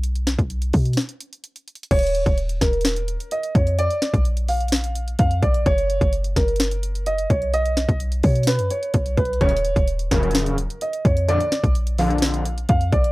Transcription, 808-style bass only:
\new Staff \with { instrumentName = "808-style bass" } { \clef bass \time 4/4 \key ees \minor \tempo 4 = 128 ces,8. ces,8. ces8 r2 | ees,,8. ees,,8. ees,,4~ ees,,16 r8. f,8~ | f,16 r8 bes,,2~ bes,,16 f,8 bes,,8 | ges,,8. ges,,8. ges,,2 ces,8~ |
ces,8. b,,8. b,8. fis,16 r8 b,,8 b,,8 | ees,,8. ees,,8. ees,,4~ ees,,16 r8. f,8~ | f,16 r8 bes,,2~ bes,,16 f,8 bes,,8 | }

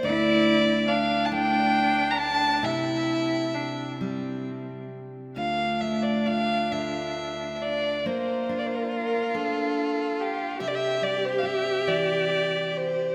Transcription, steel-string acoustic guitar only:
\new Staff \with { instrumentName = "Steel-string acoustic guitar" } { \time 6/8 \key d \minor \tempo 4. = 46 d,4. a4. | c4. g4. | <d, f'>8 a8 f'8 d4. | <bes bes'>8 d'4 d'4. |
<c g'>8 g8 g'8 e4. | }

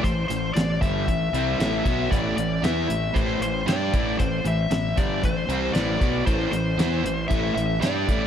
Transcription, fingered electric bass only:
\new Staff \with { instrumentName = "Fingered electric bass" } { \clef bass \time 4/4 \key a \minor \tempo 4 = 116 a,,8 a,,8 a,,8 g,,8 a,,8 c,8 a,,8 b,,8 | a,,8 a,,8 e,8 a,,8 a,,8 a,,8 g,8 a,,8 | a,,8 a,,8 a,,8 g,,8 a,,8 c,8 a,,8 b,,8 | a,,8 a,,8 e,8 a,,8 a,,8 a,,8 g,8 a,,8 | }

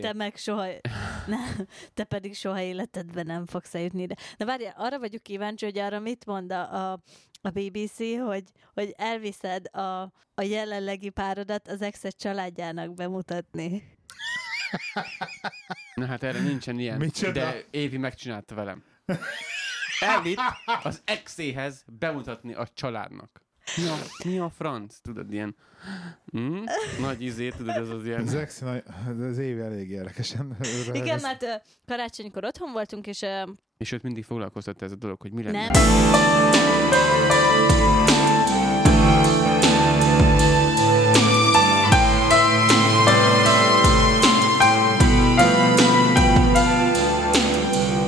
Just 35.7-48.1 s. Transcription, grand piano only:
<<
  \new Staff \with { instrumentName = "Grand piano" } { \time 4/4 \key d \dorian \tempo 4 = 78 e''8 d''4 c''8 d''4. r8 | r2. r8 a''8 | g''8 e''4 d''8 e''4. g''8~ | g''8 f''4 g''8 f''4. r8 | }
  \new Staff \with { instrumentName = "Grand piano" } { \clef bass \time 4/4 \key d \dorian <d e a>4. r2 r8 | <d e a>8 r2. r8 | r4. <c g b>2~ <c g b>8 | r8 <f a b>4. r2 | }
>>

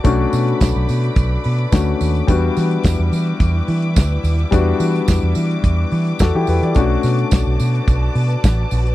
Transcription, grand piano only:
\new Staff \with { instrumentName = "Grand piano" } { \time 4/4 \key b \minor \tempo 4 = 107 << { r1 | r1 | r2. <fis' a'>16 <e' g'>16 <g' b'>16 <b' d''>16~ | <b' d''>16 r2. r8. | } \\ { <a cis' d' fis'>2. <a cis' d' fis'>4 | <g b d' fis'>1 | <g b d' fis'>1 | <a cis' d' fis'>1 | } >> }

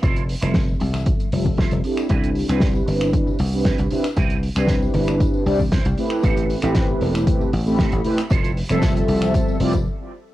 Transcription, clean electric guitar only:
\new Staff \with { instrumentName = "Clean electric guitar" } { \time 4/4 \key c \major \tempo 4 = 116 <e' f' a'>8 r16 <e' f' a'>16 r2 <e' f' a'>16 r8. | <c' e' b'>8 r16 <c' e' b'>16 r2 <c' e' b'>16 r8. | <c' e' b'>8 r16 <c' e' b'>16 r2 <c' e' c''>16 r8. | <c' g' a'>8 r16 <c' g' a'>16 r2 <c' g' a'>16 r8. |
<e' f' a'>8 r16 <e' f' a'>16 r2. | }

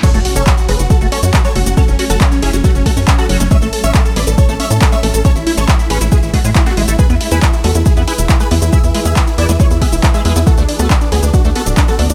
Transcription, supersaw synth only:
\new Staff \with { instrumentName = "Supersaw synth" } { \time 4/4 \key fis \minor \tempo 4 = 138 <a' cis''>16 fis'16 fis'16 <a' cis''>16 fis'16 fis'16 <gis' b'>16 fis'16 <fis' a'>16 fis'16 <a' cis''>16 fis'16 fis'16 <a' cis''>16 fis'16 fis'16 | <fis' a'>16 cis'16 cis'16 <fis' a'>16 cis'16 cis'16 <e' gis'>16 cis'16 <a fis'>16 cis'16 <fis' a'>16 cis'16 cis'16 <fis' a'>16 cis'16 cis'16 | <cis'' e''>16 a'16 a'16 <cis'' e''>16 a'16 a'16 <b' d''>16 a'16 <a' cis''>16 a'16 <cis'' e''>16 a'16 a'16 <cis'' e''>16 a'16 a'16 | <a' cis''>16 e'16 e'16 <a' cis''>16 e'16 e'16 <gis' b'>16 e'16 <e' gis'>16 e'16 <a fis'>16 e'16 e'16 <a fis'>16 e'16 e'16 |
<gis' b'>16 e'16 e'16 <gis' b'>16 e'16 e'16 <fis' a'>16 e'16 <e' gis'>16 e'16 <gis' b'>16 e'16 e'16 <gis' b'>16 e'16 e'16 | <gis' e''>16 e'16 e'16 <gis' e''>16 e'16 e'16 <b' d''>16 e'16 <e' cis''>16 e'16 <gis' e''>16 e'16 e'16 <gis' e''>16 e'16 e'16 | <fis' a'>16 d'16 d'16 <fis' a'>16 d'16 d'16 <b gis'>16 d'16 <d' fis'>16 d'16 <fis' a'>16 d'16 d'16 <fis' a'>16 d'16 d'16 | }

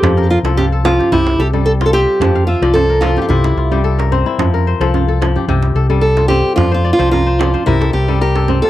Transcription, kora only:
<<
  \new Staff \with { instrumentName = "Kora" } { \time 4/4 \key f \major \tempo 4 = 110 r16 bes'8 a'16 f'16 a'8 g'16 g'8 a'16 a'8 f'8. | r16 f''16 e''16 d''16 c''16 bes'16 a'16 g'16 f'16 e'16 f'16 g'16 a'16 bes'16 c''16 e'16~ | e'16 bes'16 c''16 a'16 f'16 a'8 g'16 g'8 a'16 a'8 f'8. | d''16 c''16 d''16 c''16 bes'16 c''16 d''16 c''16 bes'16 a'16 g'16 a'16 bes'16 a'16 g'16 f'16 | }
  \new Staff \with { instrumentName = "Kora" } { \clef bass \time 4/4 \key f \major f8 r16 f8 r16 f8 c8 r16 g8 r16 c'8 | f8 r16 f8 r16 f8 c8 r16 g8 r16 c'8 | f8 r16 f8 r16 f8 c8 r16 g8 r16 c'8 | f8 r16 f8 r16 f8 c8 r16 g8 r16 c'8 | }
>>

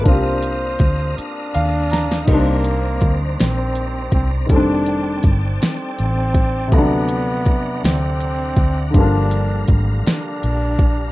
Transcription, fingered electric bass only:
\new Staff \with { instrumentName = "Fingered electric bass" } { \clef bass \time 6/8 \key c \minor \tempo 4. = 54 c,4 d,8 r8 ees,4 | c,4 d,8 bes,,4 c,8 | f,,4 g,,8 r8 a,,4 | d,4 e,8 d,4 d,8 |
g,,4 aes,,8 r8 bes,,4 | }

